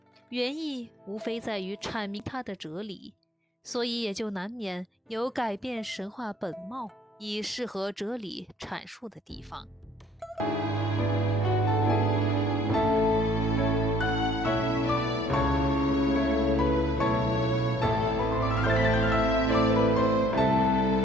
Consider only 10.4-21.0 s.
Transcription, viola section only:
Already playing: D4 E4
11.86 D4 E4
12.70 C#4 E4
14.44 C#4 E4
14.88 B3
15.30 A3 E4
17.01 A3 E4
17.41 A3
17.84 C4 E4
20.34 C4 E4

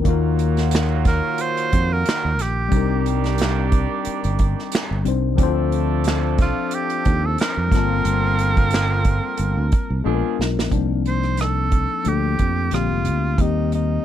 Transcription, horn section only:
0.05 A#2 F#3 F4 F#4
2.71 D#3 G3 D4 G4
5.38 F3 A3 D4 A4
7.71 D3 F3 C4 F4
10.05 F3 G#3 D4 G#4

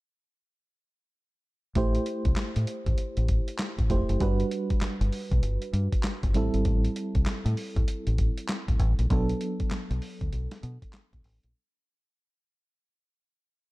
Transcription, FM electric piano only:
1.75 A3 E4 G4 C5
3.90 A3 E4 G4 C5
4.20 G3 D4 F#4 B4
6.34 G3 C4 E4 A4
9.10 F#3 B3 D4 A4

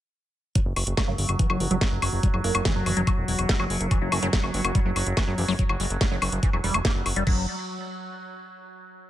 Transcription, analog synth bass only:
0.66 F#1
0.76 F#1
0.87 F#1
1.08 F#1
1.18 G1
1.29 F#1
1.50 F#1
1.60 F#1
1.71 F#1
1.92 F#1
2.02 F#1
2.13 F#1
2.34 F#1
2.44 F#1
2.55 F#1
2.76 F#1
2.86 F#1
2.97 F#1
3.18 E1
3.28 E1
3.39 E1
3.60 F#1
3.70 F#1
3.81 F#1
4.02 F#1
4.12 F#1
4.23 F#1
4.43 F#1
4.54 G1
4.64 F#1
4.85 F#1
4.96 F#1
5.06 F#1
5.27 F#1
5.38 F#1
5.48 F#1
5.69 F#1
5.80 F#1
5.90 F#1
6.11 F#1
6.22 F#1
6.32 F#1
6.53 E1
6.64 E1
6.74 E1
6.95 F#1
7.06 F#1
7.16 F#1
7.27 F#1

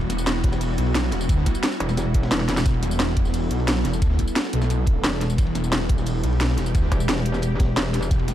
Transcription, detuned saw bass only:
Already playing: E1
0.78 B1
1.12 E1
1.29 D2
2.66 E1
3.51 B1
3.85 E1
4.02 D2
4.53 B1
5.38 E1
6.24 B1
6.58 E1
6.75 D2
8.11 E1

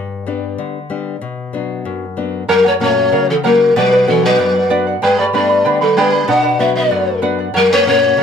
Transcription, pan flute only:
2.50 A#4
2.67 C#5
2.82 C#5
3.30 A4
3.46 A#4
3.76 B4
4.08 A4
4.24 B4
5.04 B4
5.19 D5
5.35 D5
5.81 A4
5.98 B4
6.28 F#5
6.60 E5
6.75 D5
7.56 A#4
7.72 C#5
7.87 C#5

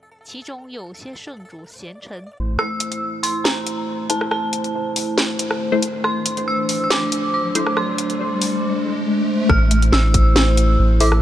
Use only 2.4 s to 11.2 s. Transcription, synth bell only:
2.59 E6
3.23 C6
3.44 A#5
4.10 A5
4.31 A5
6.04 C6
6.48 E6
6.84 E6
6.91 D6
7.34 D6
7.77 C6
9.50 F6
9.93 E6
10.36 E6
11.01 D6

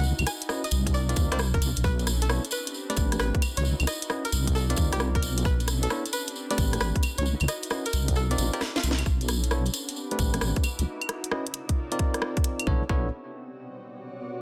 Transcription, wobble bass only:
Already playing: C#2
0.19 C#2
0.72 C2
1.17 D#2
1.32 C2
1.54 G1
1.62 C2
1.77 B1
2.97 A1
3.20 A1
3.57 C#2
3.80 C#2
4.33 C2
4.78 D#2
4.93 C2
5.23 B1
6.58 A1
6.81 A1
7.18 C#2
7.41 C#2
7.93 C2
8.38 A#1
8.84 C2
9.06 B1
10.19 A1
10.42 A1
10.79 C#2
12.67 B1
12.89 B1

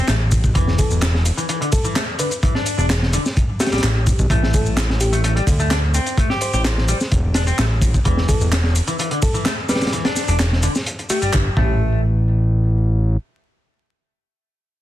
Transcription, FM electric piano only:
0.78 A4
1.72 A4
2.19 B4
3.60 G4
4.54 A4
5.01 G4
6.42 C5
8.28 A4
9.23 A4
9.70 B4
11.10 G4

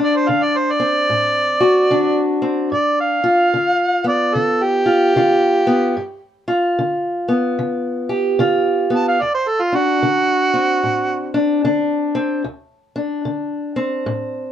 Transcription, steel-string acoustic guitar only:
Already playing: D2 D4
0.29 D3
0.80 C4
1.10 A2
1.60 F#4
1.91 D3 D4
2.42 C4
2.72 G2
3.24 F4
3.54 D3
4.04 B3
4.35 D3
4.86 F4
5.16 D3 F4
5.67 B3
5.97 G2
6.48 F4
6.79 D3
7.28 B3
7.59 D3
8.09 G4
8.39 D3 F4
8.90 B3
9.22 D2
9.72 D4
10.03 D3
10.54 C4
10.83 A2
11.34 D4
11.64 D3 D4
12.15 C4
12.44 D2
12.96 D4
13.25 D3
13.76 C4
14.06 A2

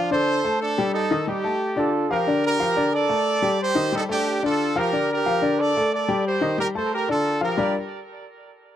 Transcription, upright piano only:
0.11 D3 D4 D5
0.44 A3 A4 A5
0.78 G3 G4 G5
1.11 D#3 D#4 D#5
1.27 G3 G4 G5
1.44 A3 A4 A5
1.76 D3 D4 D5
2.10 F3 F4 F5
2.27 D3 D4 D5
2.59 F3 F4 F5
2.76 D3 D4 D5
3.09 A3 A4 A5
3.42 G3 G4 G5
3.75 D#3 D#4 D#5
3.92 G3 G4 G5
4.09 A3 A4 A5
4.43 D3 D4 D5
4.75 F3 F4 F5
4.93 D3 D4 D5
5.26 F3 F4 F5
5.42 D3 D4 D5
5.76 A3 A4 A5
6.08 G3 G4 G5
6.41 D#3 D#4 D#5
6.58 G3 G4 G5
6.75 A3 A4 A5
7.08 D3 D4 D5
7.41 F3 F4 F5
7.58 G3 D4 F4 G4 A#4 D5

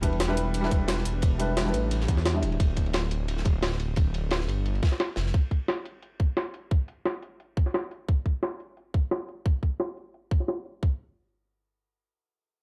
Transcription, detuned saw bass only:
Already playing: E1
1.06 E1
1.74 A1
2.08 E2
2.42 D1
2.60 D1
3.80 D1
4.48 G1
5.17 F1

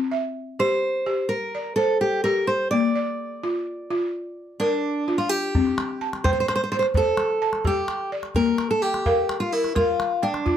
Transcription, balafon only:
Already playing: C4
0.12 E5
0.59 G4
1.06 G4
1.55 D5
1.77 C5
2.25 G4
2.72 A#3
2.96 D5
3.44 F4
3.90 F4
4.61 A#4
5.08 F4
5.55 C4
6.01 A5
6.25 C5 G5
6.72 C5
6.95 C5
7.42 A5
7.65 G4
8.12 D5
8.36 A#3
8.83 G5
9.06 A#4 F5
9.53 A#4
9.75 A#4
10.23 G5
10.46 F4

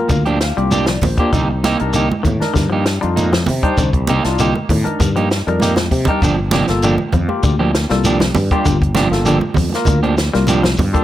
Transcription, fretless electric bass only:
0.10 D2
0.57 C2
1.02 A#1
1.33 C2
1.81 C2
2.24 A2
2.56 G2
3.03 F2
3.49 C3
3.78 C2
4.25 C2
4.70 A2
5.00 G2
5.47 F2
5.91 C3
6.22 G1
6.69 G1
7.13 F2
7.43 D2
7.91 C2
8.36 G2
8.66 G1
9.12 G1
9.57 F2
9.87 D2
10.35 C2
10.78 G2

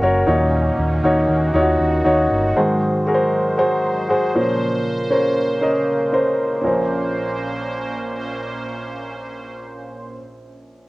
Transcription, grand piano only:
Already playing: C#3 F#4 A#4 C5 C#5
0.02 F#4 A#4 C#5
0.27 A#2 D#4 F#4 C#5
1.03 D#4 F#4 C#5
1.54 D#4 F4 C#5
1.61 F#4
2.04 D#4 F#4 C#5
2.56 G#2 D#3 F#4 G#4 C5
3.07 F#4 G#4 A#4
3.14 C5
3.57 F#4 G#4 C5
4.09 F#4 G#4 C5
4.35 A#2 F3 C#4 A#4 C5
5.10 C#4 A#4 C5
5.61 C#4 A#4 D#5
6.12 C#4 A#4 C5
6.61 A#1 C#4 A#4
6.67 C5

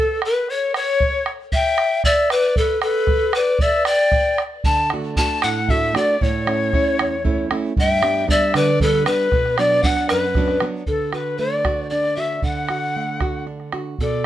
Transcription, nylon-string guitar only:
4.66 D3
4.93 A3 D4 F#4
5.18 A3 D4 F#4
5.44 A2
5.70 A3 D4 F#4
5.95 A3 D4 F#4
6.21 A2
6.47 A3 C#4 E4
6.74 A3 C#4 E4
7.00 E2
7.25 A3 C#4 E4
7.51 A3 C#4 E4
7.77 G2
8.02 G3 B3 D4
8.27 G3 B3 D4
8.55 D3
8.81 G3 B3 D4
9.06 G3 B3 D4
9.33 B2
9.58 F#3 B3 D4
9.84 F#3 B3 D4
10.11 F#2
10.36 F#3 B3 D4
10.61 F#3 B3 D4
10.87 D3
11.13 F#4
11.39 A3
11.65 F#4
11.92 D4
12.18 F#4
12.43 D3
12.70 F#4
12.96 A3
13.22 F#4
13.47 D4
13.73 F#4
14.01 B2

